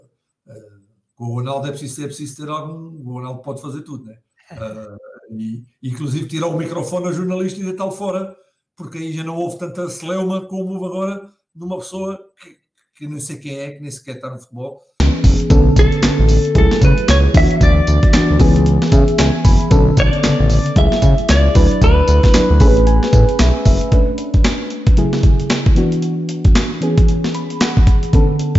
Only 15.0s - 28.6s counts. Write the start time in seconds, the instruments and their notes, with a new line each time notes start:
Already playing: fm electric piano E3 B3 C#4 G#4
15.24 analog synth bass F#1, kick, open hi-hat, tambourine
15.40 closed hi-hat
15.50 analog synth bass B1, fm electric piano D3 B3 C#4 A4, kick, closed hi-hat, tambourine
15.76 analog synth bass B1, clean electric guitar A4, kick, closed hi-hat, tambourine
15.92 closed hi-hat
16.02 analog synth bass A1, fm electric piano D3 B3 C#4 A4, snare, clap, closed hi-hat, tambourine
16.19 analog synth bass A1
16.29 open hi-hat, tambourine
16.45 closed hi-hat
16.55 analog synth bass C#2, fm electric piano F#3 A3 E4 G#4, clean electric guitar A4, kick, closed hi-hat
16.71 snare
16.81 analog synth bass C#3, clean electric guitar B4, kick, closed hi-hat, tambourine
16.98 closed hi-hat
17.08 analog synth bass C#2, clean electric guitar C#5, snare, clap, closed hi-hat, tambourine
17.33 analog synth bass D2, fm electric piano E3 B3 D4 F4, clean electric guitar E5, kick, open hi-hat, tambourine
17.41 fm electric piano F#4
17.51 closed hi-hat
17.61 analog synth bass D2, clean electric guitar D5, kick, closed hi-hat, tambourine
17.87 analog synth bass D2, closed hi-hat, tambourine
18.03 kick, closed hi-hat
18.13 analog synth bass D2, fm electric piano E3 B3 D4 F#4, snare, clap, closed hi-hat, tambourine
18.30 analog synth bass D2
18.39 analog synth bass C#2, fm electric piano E3 B3 C#4 G#4, kick, open hi-hat, tambourine
18.56 closed hi-hat
18.66 closed hi-hat
18.82 snare
18.92 analog synth bass C#3, fm electric piano E5, kick, closed hi-hat, tambourine
19.08 closed hi-hat
19.18 analog synth bass C#2, fm electric piano G#5, snare, clap, closed hi-hat, tambourine
19.45 analog synth bass F#1, fm electric piano B5, kick, open hi-hat, tambourine
19.61 closed hi-hat
19.70 analog synth bass B1, fm electric piano D3 B3 C#4 A4, kick, closed hi-hat, tambourine
19.97 analog synth bass B1, clean electric guitar D5, kick, closed hi-hat, tambourine
20.13 closed hi-hat
20.23 analog synth bass A1, fm electric piano C#3 D3 B3 A4, snare, clap, closed hi-hat, tambourine
20.40 analog synth bass A1
20.50 open hi-hat, tambourine
20.66 closed hi-hat
20.76 analog synth bass C#2, fm electric piano F#3 A3 E4 G#4, clean electric guitar E5, kick, closed hi-hat
20.92 snare
21.02 analog synth bass C#3, kick, closed hi-hat, tambourine
21.18 closed hi-hat
21.29 analog synth bass C#2, clean electric guitar D5, snare, clap, closed hi-hat, tambourine
21.55 analog synth bass D2, fm electric piano F#3 D4 E4 B4, kick, open hi-hat, tambourine
21.71 closed hi-hat
21.82 analog synth bass D2, clean electric guitar B4, kick, closed hi-hat, tambourine
22.08 analog synth bass D2, closed hi-hat, tambourine
22.23 kick, snare, closed hi-hat
22.33 analog synth bass D2, fm electric piano F#3 D4 E4 B4, snare, clap, closed hi-hat, tambourine
22.50 analog synth bass D2
22.60 analog synth bass A1, fm electric piano A3 C#4 G#4 A4 B5, kick, open hi-hat, tambourine
22.68 fm electric piano B4
22.77 closed hi-hat
22.87 fm electric piano G#5, closed hi-hat
23.03 snare
23.13 analog synth bass A2, kick, closed hi-hat, tambourine
23.29 closed hi-hat
23.39 analog synth bass B1, fm electric piano E5, snare, clap, closed hi-hat, tambourine
23.65 analog synth bass F#1, fm electric piano E5, kick, open hi-hat, tambourine
23.81 closed hi-hat
23.91 fm electric piano A3 C#4 D4 B4, kick, closed hi-hat
24.18 closed hi-hat
24.34 kick, closed hi-hat
24.44 snare, clap, closed hi-hat
24.70 closed hi-hat
24.87 kick, closed hi-hat
24.97 fm electric piano C#3 F#3 A3 E4 G#4, closed hi-hat
25.13 snare
25.23 kick, closed hi-hat
25.40 closed hi-hat
25.50 snare, clap, closed hi-hat
25.66 kick
25.75 fm electric piano E3 B3 D4 F#4, closed hi-hat
25.92 closed hi-hat
26.02 closed hi-hat
26.29 closed hi-hat
26.45 kick, closed hi-hat
26.55 snare, clap, closed hi-hat
26.81 fm electric piano E3 B3 C#4 G#4, closed hi-hat
26.98 kick, closed hi-hat
27.08 closed hi-hat
27.24 snare
27.34 fm electric piano B5, closed hi-hat
27.50 closed hi-hat
27.61 fm electric piano F#5, snare, clap, closed hi-hat
27.77 kick
27.87 kick, closed hi-hat
28.03 closed hi-hat
28.13 fm electric piano D3 B3 C#4 A4, kick, closed hi-hat
28.39 closed hi-hat
28.55 kick, closed hi-hat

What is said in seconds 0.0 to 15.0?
é, com o Ronaldo é preciso, é preciso ter algum, o Ronaldo pode fazer tudo, né? Uh, e, inclusive tirar o microfone ao jornalista e deitá-lo fora, porque aí já não houve tanta celeuma como houve agora numa pessoa que, que não sei quem é, que nem sequer está no futebol.